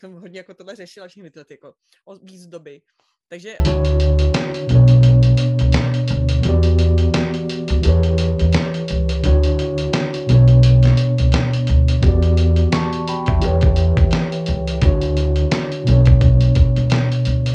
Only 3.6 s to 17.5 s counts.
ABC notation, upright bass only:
X:1
M:4/4
L:1/16
Q:"Swing 16ths" 1/4=86
K:Bm
V:1 name="Upright bass" clef=bass
D,,4 z2 B,,,4 z C,, z2 D,,2 | E,,4 z3 D,, E,,3 E,, z2 C,,2 | D,,4 z2 B,,,4 z C,, z2 D,,2 | E,,4 z3 D,, E,,3 E,, z2 C,,2 |
D,,4 z2 B,,,4 z C,, z2 D,,2 |]